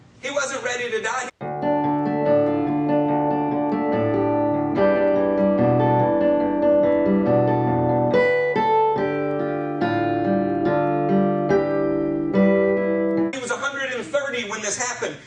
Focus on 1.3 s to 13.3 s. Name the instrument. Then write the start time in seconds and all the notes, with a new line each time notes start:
steel-string acoustic guitar
1.41 D2
1.62 D4
1.84 D3
2.05 A3
2.25 A2 D4
2.46 F4
2.67 D3
2.89 D4
3.08 D2
3.30 D4
3.51 D3
3.72 A3
3.92 A2 D4
4.14 G4
4.54 D2
4.75 E2 E3 G3 D4 G4
4.96 D4
5.16 E3
5.37 G3
5.58 B2 D4
5.80 A4
5.99 E3
6.21 D4
6.40 E2
6.62 D4
6.83 E3
7.06 G3
7.26 B2 D4
7.47 A4
7.67 F2
7.89 E2
8.11 D2 B4
8.56 A4
8.96 D3 G4
9.39 F4
9.81 A2 F4
10.24 G3
10.65 D3 F4
11.09 G3
11.49 E3 G4
12.33 G3 B4
12.77 E4
13.17 E3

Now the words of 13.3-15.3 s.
He was 130 when this happened.